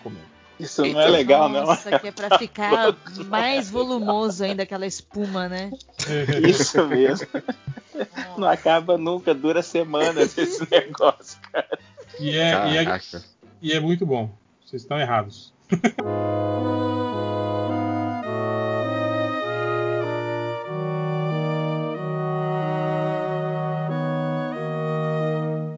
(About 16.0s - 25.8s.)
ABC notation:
X:1
M:4/4
L:1/8
Q:1/4=48
K:Ebm
V:1 name="Soprano saxophone"
c3 f e3 =d | =d2 e3 _d e2 |]
V:2 name="Alto saxophone"
F E F E ^F E A B | G E G E G E G E |]
V:3 name="Tenor saxophone"
A, C A, C =A, =C F =D | G, B, G,3 C B,2 |]
V:4 name="Bass clarinet" clef=bass
A,,2 A,,2 =A,,2 B,,2 | E,2 E,2 E,2 E,2 |]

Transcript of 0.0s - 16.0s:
comer. Isso não é legal, Nossa, não. Nossa, que é pra ficar mais volumoso ainda aquela espuma, né? Isso mesmo. Não acaba nunca, dura semanas esse negócio, cara. E é, e é, e é muito bom. Vocês estão errados.